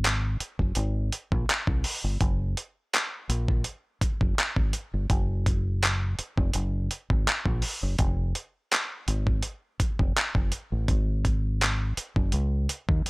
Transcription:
0.00 0.36 G#1 loud
0.04 clap loud
0.04 closed hi-hat medium
0.40 muted fingered electric bass stroke soft
0.40 closed hi-hat medium
0.59 0.75 F#1 medium
0.59 kick medium
0.75 1.09 G#1 loud
0.75 closed hi-hat medium
1.12 closed hi-hat medium
1.32 1.47 A#1 medium
1.32 kick loud
1.49 muted fingered electric bass stroke soft
1.49 clap loud
1.49 closed hi-hat medium
1.67 1.83 C2 medium
1.67 kick loud
1.84 open hi-hat medium
2.04 2.19 G1 medium
2.21 2.54 F#1 loud
2.21 kick loud
2.21 closed hi-hat medium
2.57 closed hi-hat medium
2.94 clap loud
2.94 closed hi-hat medium
3.29 3.62 A#1 medium
3.29 closed hi-hat medium
3.48 kick medium
3.64 closed hi-hat medium
4.01 muted fingered electric bass stroke soft
4.01 kick loud
4.01 closed hi-hat medium
4.21 4.36 F#1 medium
4.21 kick loud
4.38 clap loud
4.38 closed hi-hat medium
4.56 4.72 G#1 medium
4.56 kick loud
4.73 closed hi-hat medium
4.94 5.09 G1 medium
5.10 6.14 F#1 loud
5.10 kick loud
5.10 closed hi-hat medium
5.46 kick medium
5.46 closed hi-hat medium
5.83 clap loud
5.83 closed hi-hat medium
6.19 muted fingered electric bass stroke soft
6.19 closed hi-hat medium
6.38 6.53 F1 loud
6.38 kick medium
6.53 6.87 F#1 loud
6.53 closed hi-hat medium
6.91 closed hi-hat medium
7.10 7.25 G#1 medium
7.10 kick loud
7.27 muted fingered electric bass stroke soft
7.27 clap loud
7.27 closed hi-hat medium
7.46 7.61 A#1 medium
7.46 kick loud
7.62 open hi-hat medium
7.83 7.98 F#1 medium
7.99 8.32 F1 loud
7.99 kick loud
7.99 closed hi-hat medium
8.35 closed hi-hat medium
8.72 clap loud
8.72 closed hi-hat medium
9.08 9.41 G#1 medium
9.08 closed hi-hat medium
9.27 kick medium
9.43 closed hi-hat medium
9.80 muted fingered electric bass stroke medium
9.80 kick medium
9.80 closed hi-hat medium
9.99 10.15 F1 medium
9.99 kick loud
10.17 clap loud
10.17 closed hi-hat medium
10.35 10.50 F#1 medium
10.35 kick medium
10.52 closed hi-hat medium
10.72 10.87 A1 medium
10.88 11.93 G#1 loud
10.88 kick loud
10.88 closed hi-hat medium
11.25 kick loud
11.25 closed hi-hat medium
11.61 clap loud
11.61 closed hi-hat medium
11.97 muted fingered electric bass stroke soft
11.97 closed hi-hat medium
12.16 12.31 F#1 medium
12.16 kick medium
12.32 12.66 C#2 loud
12.32 closed hi-hat medium
12.69 closed hi-hat medium
12.89 13.04 D#2 medium
12.89 kick medium
13.05 muted fingered electric bass stroke soft
13.05 closed hi-hat medium

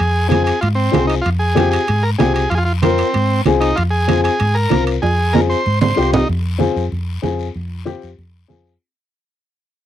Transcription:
0.00 0.50 F2 medium
0.00 0.27 G#4 medium
0.00 high conga soft
0.00 high timbale medium
0.00 long guiro medium
0.28 0.52 C4 medium
0.28 0.52 F4 medium
0.28 0.43 G#4 medium
0.28 0.52 G#4 medium
0.28 high conga medium
0.28 high timbale medium
0.28 short guiro medium
0.44 0.60 G#4 medium
0.44 high timbale medium
0.44 short guiro medium
0.61 0.88 G#2 medium
0.61 0.69 F4 medium
0.61 high conga soft
0.61 high timbale medium
0.61 long guiro medium
0.75 1.06 C4 medium
0.92 1.20 C2 medium
0.92 1.15 C4 medium
0.92 1.15 F4 medium
0.92 1.15 G#4 medium
0.92 high conga medium
0.92 high timbale medium
0.92 low timbale medium
0.92 short guiro medium
1.07 1.15 D#4 medium
1.07 high timbale medium
1.07 short guiro medium
1.22 1.30 F4 medium
1.22 long guiro medium
1.26 1.76 F2 medium
1.26 high conga soft
1.26 high timbale medium
1.39 1.69 G#4 medium
1.55 1.78 C4 medium
1.55 1.78 F4 medium
1.55 1.79 G4 medium
1.55 high conga medium
1.55 high timbale medium
1.55 short guiro medium
1.71 2.04 G#4 medium
1.71 high timbale medium
1.71 short guiro medium
1.87 2.14 G#2 medium
1.87 high conga soft
1.87 high timbale medium
1.87 long guiro medium
2.03 2.10 A#4 medium
2.18 2.45 C2 medium
2.18 2.41 C4 medium
2.18 2.42 F4 medium
2.18 2.42 G4 medium
2.18 2.33 G#4 medium
2.18 high conga medium
2.18 high timbale medium
2.18 low timbale medium
2.18 short guiro medium
2.34 2.50 G#4 medium
2.34 high timbale medium
2.34 short guiro medium
2.50 3.02 F2 medium
2.50 2.54 F4 medium
2.50 high conga soft
2.50 high timbale medium
2.50 long guiro medium
2.55 2.64 F4 medium
2.55 2.59 G#4 medium
2.65 2.73 F4 medium
2.82 3.41 C4 medium
2.82 3.05 C4 medium
2.82 3.05 F4 medium
2.82 3.05 A#4 medium
2.82 high conga medium
2.82 high timbale medium
2.82 short guiro medium
2.98 high timbale medium
2.98 short guiro medium
3.14 3.40 G#2 medium
3.14 high conga soft
3.14 high timbale medium
3.14 long guiro medium
3.46 3.72 C2 medium
3.46 3.68 C4 medium
3.46 3.68 F4 medium
3.46 3.68 G#4 medium
3.46 high conga medium
3.46 high timbale medium
3.46 short guiro medium
3.60 3.77 D#4 medium
3.60 high timbale medium
3.60 short guiro medium
3.76 4.28 F2 medium
3.76 3.83 F4 loud
3.76 high conga soft
3.76 high timbale medium
3.76 long guiro medium
3.91 4.21 G#4 loud
4.08 4.30 C4 medium
4.08 4.30 F4 medium
4.08 4.31 G#4 medium
4.08 high conga medium
4.08 high timbale medium
4.08 short guiro medium
4.24 4.57 G#4 medium
4.24 high timbale medium
4.24 short guiro medium
4.40 4.66 G#2 medium
4.40 high conga soft
4.40 high timbale medium
4.40 long guiro medium
4.55 4.85 A#4 medium
4.70 4.97 C2 medium
4.70 4.93 C4 medium
4.70 4.93 F4 medium
4.70 4.93 A#4 medium
4.70 high conga medium
4.70 high timbale medium
4.70 short guiro medium
4.87 high timbale medium
4.87 short guiro medium
5.02 5.54 F2 medium
5.02 5.35 G#4 medium
5.02 high conga soft
5.02 high timbale medium
5.02 long guiro medium
5.33 5.56 C4 medium
5.33 5.56 F4 medium
5.33 5.56 G#4 medium
5.33 5.41 A#4 medium
5.33 high conga medium
5.33 high timbale medium
5.33 short guiro medium
5.50 5.79 C5 loud
5.50 short guiro medium
5.66 5.92 G#2 medium
5.66 high conga soft
5.66 long guiro medium
5.81 6.11 C5 medium
5.81 high conga medium
5.81 low timbale medium
5.96 6.23 C2 medium
5.96 6.19 C4 medium
5.96 6.19 F4 medium
5.96 6.19 G4 medium
5.96 low timbale medium
5.96 short guiro medium
6.13 6.28 D#4 medium
6.13 low conga medium
6.13 low timbale loud
6.13 short guiro medium
6.29 6.67 F2 medium
6.29 high conga soft
6.29 long guiro medium
6.58 6.82 C4 medium
6.58 6.82 F4 medium
6.58 6.82 G#4 medium
6.58 high conga medium
6.58 short guiro medium
6.76 6.89 F2 medium
6.76 short guiro medium
6.92 7.17 F2 medium
6.92 high conga soft
6.92 long guiro medium
7.22 7.49 F2 medium
7.22 7.45 C4 medium
7.22 7.45 F4 medium
7.22 7.45 G#4 medium
7.22 high conga medium
7.22 short guiro medium
7.39 short guiro medium
7.55 7.93 F2 medium
7.55 high conga soft
7.55 long guiro medium
7.85 8.08 C4 medium
7.85 8.08 F4 medium
7.85 8.09 G4 medium
7.85 high conga medium
7.85 short guiro medium
8.02 8.16 F2 medium
8.02 short guiro medium
8.18 8.44 F2 medium
8.18 high conga soft
8.18 long guiro medium
8.48 8.76 F2 medium
8.48 8.71 C4 medium
8.48 8.72 F4 medium
8.48 8.71 G#4 medium
8.48 high conga medium
8.48 short guiro medium
8.66 short guiro medium

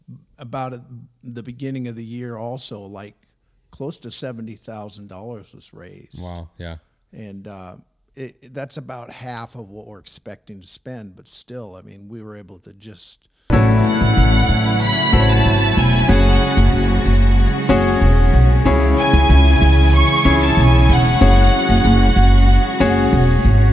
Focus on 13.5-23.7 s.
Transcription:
13.52 13.80 A1 medium
13.52 14.45 A2 medium
13.52 23.72 C#3 medium
13.52 18.61 F#3 medium
13.52 16.07 A3 medium
13.52 14.46 E4 medium
13.52 16.07 E4 medium
13.52 14.46 F#4 medium
13.52 14.46 A4 medium
13.52 14.46 C#5 medium
13.86 14.78 F#5 medium
14.01 14.14 A1 medium
14.17 14.44 A1 medium
14.49 14.89 A1 medium
14.83 15.30 B5 medium
15.12 15.40 A1 medium
15.12 15.83 E4 medium
15.12 15.83 F#4 medium
15.12 15.83 A4 medium
15.12 15.20 C5 medium
15.20 15.86 C#5 medium
15.30 15.78 A5 medium
15.45 15.72 G#1 medium
15.77 16.04 E1 medium
15.77 16.10 G#5 medium
16.08 16.36 F#1 medium
16.08 23.72 G#3 medium
16.08 17.02 C#4 medium
16.08 17.02 F#4 medium
16.08 18.63 F#4 medium
16.08 17.02 G#4 medium
16.08 17.02 C#5 medium
16.08 16.74 F#5 medium
16.57 16.71 F#1 medium
16.73 17.00 F#1 medium
17.05 17.45 F#1 medium
17.69 17.96 F#1 medium
17.69 18.39 C#4 medium
17.69 18.39 F#4 medium
17.69 18.39 G#4 medium
17.69 18.39 C#5 medium
18.01 18.28 E1 medium
18.34 18.60 B1 medium
18.65 18.92 C#2 medium
18.65 19.58 C#3 medium
18.65 21.19 E3 medium
18.65 19.58 C#4 medium
18.65 21.19 E4 medium
18.65 19.58 E4 medium
18.65 19.58 G#4 medium
18.65 19.59 C#5 medium
18.99 19.90 G#5 medium
19.13 19.27 C#2 medium
19.29 19.56 C#2 medium
19.62 20.01 C#2 medium
19.95 20.39 C#6 loud
20.25 20.51 C#2 medium
20.25 20.94 C#4 medium
20.25 20.95 E4 medium
20.25 20.95 G#4 medium
20.25 20.95 C#5 medium
20.44 20.58 A5 medium
20.57 20.83 B1 medium
20.57 20.90 G#5 medium
20.89 21.15 E1 medium
20.89 23.14 F#5 medium
21.21 21.47 F#1 medium
21.21 23.72 F#3 medium
21.21 22.14 C#4 medium
21.21 22.14 F#4 medium
21.21 23.72 F#4 medium
21.21 22.14 G#4 medium
21.21 22.14 C#5 medium
21.69 21.82 F#1 medium
21.85 22.11 F#1 medium
22.16 22.56 F#1 medium
22.80 23.07 F#1 medium
22.80 23.50 C#4 medium
22.80 23.50 F#4 medium
22.80 23.50 G#4 medium
22.80 23.50 C#5 medium
23.13 23.39 E1 medium
23.45 23.71 G#1 medium

